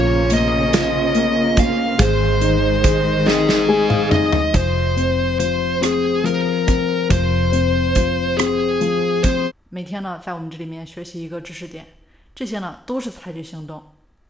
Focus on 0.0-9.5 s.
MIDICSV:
0, 0, Header, 1, 7, 480
1, 0, Start_track
1, 0, Tempo, 842697
1, 1134, Time_signature, 6, 3, 24, 8
1, 1616, Tempo, 854701
1, 5368, End_track
2, 0, Start_track
2, 0, Title_t, "Lead electric guitar"
2, 0, Program_c, 0, 29
2, 0, Note_on_c, 0, 73, 79
2, 167, Note_off_c, 0, 73, 0
2, 192, Note_on_c, 0, 75, 79
2, 908, Note_on_c, 0, 77, 84
2, 924, Note_off_c, 0, 75, 0
2, 1148, Note_off_c, 0, 77, 0
2, 1148, Note_on_c, 0, 72, 83
2, 1859, Note_on_c, 0, 68, 85
2, 2313, Note_off_c, 0, 68, 0
2, 2317, Note_off_c, 0, 72, 0
2, 2333, Note_on_c, 0, 75, 78
2, 2580, Note_off_c, 0, 75, 0
2, 2582, Note_on_c, 0, 72, 64
2, 3037, Note_off_c, 0, 72, 0
2, 3053, Note_on_c, 0, 72, 54
2, 3278, Note_off_c, 0, 72, 0
2, 3297, Note_on_c, 0, 68, 71
2, 3534, Note_off_c, 0, 68, 0
2, 3536, Note_on_c, 0, 70, 64
2, 3993, Note_off_c, 0, 70, 0
2, 4020, Note_on_c, 0, 72, 80
2, 4722, Note_on_c, 0, 68, 73
2, 4758, Note_off_c, 0, 72, 0
2, 5206, Note_on_c, 0, 72, 71
2, 5222, Note_off_c, 0, 68, 0
2, 5368, Note_off_c, 0, 72, 0
2, 5368, End_track
3, 0, Start_track
3, 0, Title_t, "Grand piano"
3, 0, Program_c, 1, 0
3, 0, Control_c, 1, 64, 127
3, 0, Note_on_c, 1, 58, 68
3, 0, Note_on_c, 1, 65, 68
3, 166, Note_off_c, 1, 58, 0
3, 174, Note_on_c, 1, 58, 53
3, 412, Note_off_c, 1, 65, 0
3, 420, Note_on_c, 1, 65, 68
3, 643, Note_off_c, 1, 58, 0
3, 652, Note_on_c, 1, 58, 64
3, 887, Note_off_c, 1, 65, 0
3, 896, Note_on_c, 1, 65, 54
3, 1118, Note_off_c, 1, 58, 0
3, 1128, Note_off_c, 1, 65, 0
3, 1130, Note_on_c, 1, 56, 70
3, 1142, Control_c, 1, 64, 0
3, 1243, Control_c, 1, 64, 127
3, 1374, Note_on_c, 1, 63, 53
3, 1613, Note_on_c, 1, 68, 54
3, 1845, Note_off_c, 1, 63, 0
3, 1853, Note_on_c, 1, 63, 66
3, 2083, Note_off_c, 1, 56, 0
3, 2092, Note_on_c, 1, 56, 63
3, 2093, Note_on_c, 1, 80, 68
3, 2205, Note_off_c, 1, 80, 0
3, 2208, Note_on_c, 1, 77, 57
3, 2318, Note_off_c, 1, 63, 0
3, 2322, Note_off_c, 1, 77, 0
3, 2327, Note_on_c, 1, 63, 53
3, 2327, Note_on_c, 1, 75, 60
3, 2550, Note_off_c, 1, 68, 0
3, 2554, Note_off_c, 1, 75, 0
3, 2558, Note_off_c, 1, 56, 0
3, 2563, Note_off_c, 1, 63, 0
3, 2567, Note_on_c, 1, 53, 44
3, 2581, Control_c, 1, 64, 0
3, 2683, Control_c, 1, 64, 127
3, 2810, Note_on_c, 1, 60, 47
3, 3041, Note_off_c, 1, 53, 0
3, 3050, Note_on_c, 1, 53, 46
3, 3277, Note_off_c, 1, 60, 0
3, 3286, Note_on_c, 1, 60, 47
3, 3516, Note_off_c, 1, 53, 0
3, 3525, Note_on_c, 1, 53, 48
3, 3759, Note_off_c, 1, 60, 0
3, 3767, Note_on_c, 1, 60, 43
3, 3997, Note_off_c, 1, 53, 0
3, 4006, Note_on_c, 1, 53, 49
3, 4239, Note_off_c, 1, 60, 0
3, 4247, Note_on_c, 1, 60, 50
3, 4482, Note_off_c, 1, 53, 0
3, 4491, Note_on_c, 1, 53, 43
3, 4722, Note_off_c, 1, 60, 0
3, 4730, Note_on_c, 1, 60, 51
3, 4961, Note_off_c, 1, 53, 0
3, 4969, Note_on_c, 1, 53, 50
3, 5197, Note_off_c, 1, 60, 0
3, 5206, Note_on_c, 1, 60, 45
3, 5368, Note_off_c, 1, 53, 0
3, 5368, Note_off_c, 1, 60, 0
3, 5368, End_track
4, 0, Start_track
4, 0, Title_t, "Steel-string acoustic guitar"
4, 0, Program_c, 2, 25
4, 0, Note_on_c, 2, 46, 78
4, 0, Note_on_c, 2, 53, 82
4, 0, Note_on_c, 2, 58, 72
4, 0, Note_on_c, 2, 61, 85
4, 0, Note_on_c, 2, 65, 96
4, 167, Note_off_c, 2, 58, 0
4, 173, Note_off_c, 2, 46, 0
4, 173, Note_off_c, 2, 61, 0
4, 174, Note_off_c, 2, 53, 0
4, 174, Note_on_c, 2, 58, 64
4, 180, Note_off_c, 2, 65, 0
4, 180, Note_on_c, 2, 61, 68
4, 186, Note_on_c, 2, 65, 64
4, 192, Note_on_c, 2, 72, 80
4, 407, Note_off_c, 2, 72, 0
4, 410, Note_off_c, 2, 61, 0
4, 410, Note_off_c, 2, 65, 0
4, 414, Note_off_c, 2, 58, 0
4, 414, Note_on_c, 2, 72, 69
4, 417, Note_on_c, 2, 61, 67
4, 417, Note_on_c, 2, 65, 78
4, 422, Note_on_c, 2, 58, 68
4, 424, Note_on_c, 2, 53, 72
4, 426, Note_on_c, 2, 46, 58
4, 886, Note_off_c, 2, 72, 0
4, 888, Note_on_c, 2, 72, 53
4, 890, Note_off_c, 2, 65, 0
4, 896, Note_off_c, 2, 61, 0
4, 897, Note_on_c, 2, 65, 53
4, 898, Note_off_c, 2, 58, 0
4, 899, Note_off_c, 2, 53, 0
4, 900, Note_off_c, 2, 46, 0
4, 906, Note_on_c, 2, 61, 47
4, 908, Note_on_c, 2, 58, 43
4, 1131, Note_off_c, 2, 72, 0
4, 1133, Note_on_c, 2, 44, 75
4, 1135, Note_off_c, 2, 65, 0
4, 1136, Note_off_c, 2, 58, 0
4, 1137, Note_on_c, 2, 51, 74
4, 1139, Note_on_c, 2, 56, 80
4, 1140, Note_off_c, 2, 61, 0
4, 1144, Note_on_c, 2, 60, 70
4, 1145, Note_on_c, 2, 63, 75
4, 1148, Note_on_c, 2, 72, 78
4, 1611, Note_off_c, 2, 56, 0
4, 1613, Note_on_c, 2, 56, 59
4, 1615, Note_off_c, 2, 44, 0
4, 1617, Note_off_c, 2, 51, 0
4, 1618, Note_off_c, 2, 60, 0
4, 1618, Note_off_c, 2, 63, 0
4, 1621, Note_on_c, 2, 60, 65
4, 1625, Note_on_c, 2, 63, 75
4, 1629, Note_off_c, 2, 72, 0
4, 1631, Note_on_c, 2, 72, 68
4, 1846, Note_off_c, 2, 72, 0
4, 1850, Note_off_c, 2, 63, 0
4, 1852, Note_off_c, 2, 60, 0
4, 1852, Note_on_c, 2, 72, 81
4, 1853, Note_off_c, 2, 56, 0
4, 1857, Note_on_c, 2, 63, 71
4, 1858, Note_on_c, 2, 60, 73
4, 1860, Note_on_c, 2, 56, 67
4, 1863, Note_on_c, 2, 51, 65
4, 1864, Note_on_c, 2, 44, 65
4, 2326, Note_off_c, 2, 72, 0
4, 2329, Note_on_c, 2, 72, 53
4, 2330, Note_off_c, 2, 63, 0
4, 2336, Note_on_c, 2, 63, 52
4, 2337, Note_off_c, 2, 51, 0
4, 2337, Note_off_c, 2, 60, 0
4, 2338, Note_off_c, 2, 44, 0
4, 2340, Note_on_c, 2, 60, 46
4, 2344, Note_off_c, 2, 56, 0
4, 2346, Note_on_c, 2, 56, 48
4, 2571, Note_off_c, 2, 72, 0
4, 2575, Note_off_c, 2, 63, 0
4, 2577, Note_off_c, 2, 60, 0
4, 2580, Note_off_c, 2, 56, 0
4, 5368, End_track
5, 0, Start_track
5, 0, Title_t, "String section"
5, 0, Program_c, 3, 48
5, 0, Note_on_c, 3, 49, 83
5, 0, Note_on_c, 3, 58, 65
5, 1111, Note_off_c, 3, 58, 0
5, 1122, Note_off_c, 3, 49, 0
5, 1128, Note_on_c, 3, 51, 79
5, 1131, Note_on_c, 3, 56, 67
5, 2556, Note_off_c, 3, 51, 0
5, 2558, Note_off_c, 3, 56, 0
5, 5368, End_track
6, 0, Start_track
6, 0, Title_t, "Fingered electric bass"
6, 0, Program_c, 4, 33
6, 0, Note_on_c, 4, 34, 110
6, 1112, Note_off_c, 4, 34, 0
6, 1134, Note_on_c, 4, 32, 98
6, 2551, Note_off_c, 4, 32, 0
6, 2572, Note_on_c, 4, 29, 69
6, 3993, Note_off_c, 4, 29, 0
6, 4012, Note_on_c, 4, 29, 82
6, 5368, Note_off_c, 4, 29, 0
6, 5368, End_track
7, 0, Start_track
7, 0, Title_t, "Drums"
7, 170, Note_on_c, 9, 42, 75
7, 227, Note_off_c, 9, 42, 0
7, 418, Note_on_c, 9, 42, 97
7, 422, Note_on_c, 9, 38, 101
7, 474, Note_off_c, 9, 42, 0
7, 479, Note_off_c, 9, 38, 0
7, 653, Note_on_c, 9, 42, 47
7, 710, Note_off_c, 9, 42, 0
7, 893, Note_on_c, 9, 42, 59
7, 896, Note_on_c, 9, 36, 81
7, 950, Note_off_c, 9, 42, 0
7, 953, Note_off_c, 9, 36, 0
7, 1135, Note_on_c, 9, 36, 96
7, 1137, Note_on_c, 9, 42, 84
7, 1192, Note_off_c, 9, 36, 0
7, 1194, Note_off_c, 9, 42, 0
7, 1375, Note_on_c, 9, 42, 51
7, 1432, Note_off_c, 9, 42, 0
7, 1618, Note_on_c, 9, 36, 93
7, 1618, Note_on_c, 9, 42, 79
7, 1674, Note_off_c, 9, 36, 0
7, 1674, Note_off_c, 9, 42, 0
7, 1865, Note_on_c, 9, 38, 59
7, 1921, Note_off_c, 9, 38, 0
7, 1981, Note_on_c, 9, 38, 59
7, 2038, Note_off_c, 9, 38, 0
7, 2213, Note_on_c, 9, 47, 76
7, 2270, Note_off_c, 9, 47, 0
7, 2333, Note_on_c, 9, 45, 97
7, 2389, Note_off_c, 9, 45, 0
7, 2452, Note_on_c, 9, 43, 92
7, 2508, Note_off_c, 9, 43, 0
7, 2573, Note_on_c, 9, 36, 80
7, 2573, Note_on_c, 9, 42, 66
7, 2629, Note_off_c, 9, 42, 0
7, 2630, Note_off_c, 9, 36, 0
7, 2816, Note_on_c, 9, 42, 42
7, 2872, Note_off_c, 9, 42, 0
7, 3055, Note_on_c, 9, 42, 58
7, 3111, Note_off_c, 9, 42, 0
7, 3296, Note_on_c, 9, 42, 73
7, 3300, Note_on_c, 9, 37, 72
7, 3352, Note_off_c, 9, 42, 0
7, 3357, Note_off_c, 9, 37, 0
7, 3535, Note_on_c, 9, 42, 37
7, 3592, Note_off_c, 9, 42, 0
7, 3772, Note_on_c, 9, 42, 51
7, 3774, Note_on_c, 9, 36, 68
7, 3829, Note_off_c, 9, 42, 0
7, 3830, Note_off_c, 9, 36, 0
7, 4012, Note_on_c, 9, 42, 68
7, 4013, Note_on_c, 9, 36, 79
7, 4068, Note_off_c, 9, 42, 0
7, 4069, Note_off_c, 9, 36, 0
7, 4251, Note_on_c, 9, 42, 45
7, 4308, Note_off_c, 9, 42, 0
7, 4489, Note_on_c, 9, 42, 61
7, 4492, Note_on_c, 9, 36, 63
7, 4545, Note_off_c, 9, 42, 0
7, 4548, Note_off_c, 9, 36, 0
7, 4734, Note_on_c, 9, 42, 75
7, 4738, Note_on_c, 9, 37, 87
7, 4790, Note_off_c, 9, 42, 0
7, 4794, Note_off_c, 9, 37, 0
7, 4971, Note_on_c, 9, 42, 35
7, 5027, Note_off_c, 9, 42, 0
7, 5209, Note_on_c, 9, 42, 52
7, 5212, Note_on_c, 9, 36, 71
7, 5266, Note_off_c, 9, 42, 0
7, 5268, Note_off_c, 9, 36, 0
7, 5368, End_track
0, 0, End_of_file